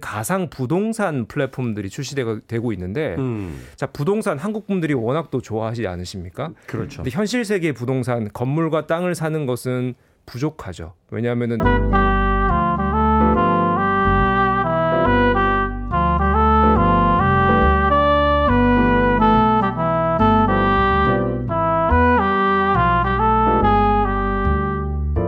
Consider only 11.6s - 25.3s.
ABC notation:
X:1
M:4/4
L:1/8
Q:"Swing" 1/4=140
K:Gmix
V:1 name="Muted trumpet"
B G3 F G A2 | F2 G4 E2 | B G2 z F G A2 | F2 G3 d3 |
B3 A2 G E2 | A G4 z E2 | B G3 F G A2 | _A2 G4 z2 |]
V:2 name="Grand piano"
[E,A,DGB]2 z4 z [F,A,DGB]- | [F,A,DGB]2 z4 z [G,CFBd]- | [G,CFBd]2 z4 z [F,A,DGB]- | [F,A,DGB]2 z [E,A,DGB] z4 |
z [E,A,DGB]3 z4 | z [F,B,EAc] z2 [G,CFBd] z3 | z6 z [_A,DFGB] | z6 z [F,_B,EAd] |]
V:3 name="Bass clarinet" clef=bass
B, G,3 F, G, A,2 | F,2 G,4 E,2 | B, G,2 z F, G, A,2 | F,2 G,3 D3 |
B,3 A,2 G, E,2 | A, G,4 z E,2 | B, G,3 F, G, A,2 | _A,2 G,4 z2 |]
V:4 name="Upright bass" clef=bass
G,,,4 D,,4 | G,,,3 ^F,,, B,,,4 | G,,,4 D,,4 | G,,,2 F,,,2 D,,4 |
G,,,4 B,,,4 | G,,,2- (3G,,, B,,, D,, B,,,2 _A,,,2 | E,,4 B,,,4 | G,,,4 D,,3 G,, |]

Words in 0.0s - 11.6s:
가상 부동산 플랫폼들이 출시되고 있는데, 음. 자 부동산 한국 분들이 워낙 또 좋아하지 않으십니까? 그렇죠. 근데 현실 세계 부동산 건물과 땅을 사는 것은 부족하죠. 왜냐하면은